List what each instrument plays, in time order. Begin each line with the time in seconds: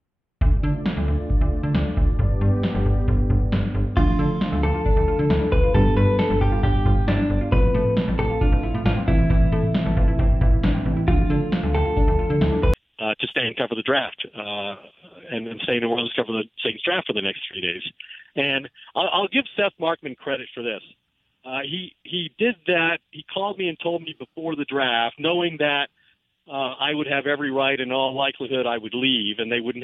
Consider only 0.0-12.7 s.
0.41 fm bass D2, analog synth pad A3 D4 F4 D5, kick
0.63 fm bass D3
0.86 snare
0.97 fm bass D2
1.08 fm bass D2
1.30 kick
1.41 fm bass D2
1.63 fm bass D3
1.74 fm bass D2, snare
1.97 fm bass D2, kick
2.19 fm bass G1, analog synth pad B3 G4, kick
2.41 fm bass G2
2.63 snare
2.75 fm bass G1
2.86 fm bass G1, kick
3.08 fm bass G1, kick
3.30 fm bass G1, kick
3.52 fm bass G1, snare
3.74 fm bass G1
3.97 fm bass D2, synth keys F3 A3 D4 F4, synth arpeggio sound F4, clean electric guitar F4, kick, crash
4.19 fm bass D3, synth arpeggio sound A4
4.41 snare
4.52 fm bass D2, synth arpeggio sound A4
4.63 fm bass D2, synth arpeggio sound G4, clean electric guitar A4
4.74 synth arpeggio sound F4
4.86 synth arpeggio sound D4, kick
4.97 fm bass D2
5.08 synth arpeggio sound F4
5.19 fm bass D3
5.30 fm bass D2, synth arpeggio sound E4, snare
5.41 synth arpeggio sound D4
5.52 fm bass D2, clean electric guitar B4, kick
5.63 synth arpeggio sound F4
5.74 fm bass G1, synth keys G3 B3 D4 G4, synth arpeggio sound G4, clean electric guitar A4, kick
5.97 fm bass G2, synth arpeggio sound A4, clean electric guitar B4
6.19 clean electric guitar A4, snare
6.30 fm bass G1, synth arpeggio sound A4
6.41 fm bass G1, synth arpeggio sound G4, clean electric guitar G4, kick
6.52 synth arpeggio sound F4
6.63 fm bass G1, synth arpeggio sound D4, clean electric guitar G4, kick
6.86 fm bass G1, synth arpeggio sound F4, kick
7.08 fm bass G1, clean electric guitar D4, synth arpeggio sound E4, snare
7.19 synth arpeggio sound D4
7.30 fm bass G1
7.41 synth arpeggio sound F4
7.52 fm bass A1, synth keys F3 A3 C4 F4, synth arpeggio sound F4, clean electric guitar B4, kick
7.74 fm bass A2, synth arpeggio sound A4
7.97 snare
8.08 fm bass A1, synth arpeggio sound A4
8.19 fm bass A1, synth arpeggio sound G4, clean electric guitar A4
8.30 synth arpeggio sound F4
8.41 synth arpeggio sound D4, clean electric guitar F4, kick
8.52 fm bass A1
8.63 synth arpeggio sound E4
8.74 fm bass A2
8.86 fm bass A1, synth arpeggio sound D4, clean electric guitar F4, snare
8.97 synth arpeggio sound C4
9.08 fm bass A1, synth keys E3 A3 C4 E4, clean electric guitar E4, kick
9.19 synth arpeggio sound E4
9.30 fm bass A1, synth arpeggio sound E4, kick
9.52 fm bass A2, synth arpeggio sound A4
9.74 snare
9.86 fm bass A1, synth arpeggio sound A4
9.97 fm bass A1, synth arpeggio sound F4, synth keys B5, kick
10.04 synth arpeggio sound E4, synth keys A5
10.19 fm bass A1, synth arpeggio sound C4, synth keys G5, kick
10.41 fm bass A1, synth arpeggio sound E4, synth keys F5, kick
10.63 fm bass A1, synth arpeggio sound D4, synth keys E5, snare
10.74 synth arpeggio sound C4
10.86 fm bass A1, synth keys E3 A3 C4 E4
10.93 synth arpeggio sound E4, synth keys G5
11.08 fm bass D2, synth keys F3 A3 D4 F4, synth arpeggio sound F4, clean electric guitar F4, kick
11.30 fm bass D3, synth arpeggio sound A4
11.52 snare
11.63 fm bass D2, synth arpeggio sound A4
11.74 fm bass D2, synth arpeggio sound G4, clean electric guitar A4
11.86 synth arpeggio sound F4
11.97 synth arpeggio sound D4, kick
12.08 fm bass D2
12.19 synth arpeggio sound F4
12.30 fm bass D3
12.41 fm bass D2, synth arpeggio sound E4, snare
12.52 synth arpeggio sound D4
12.63 fm bass D2, clean electric guitar B4, kick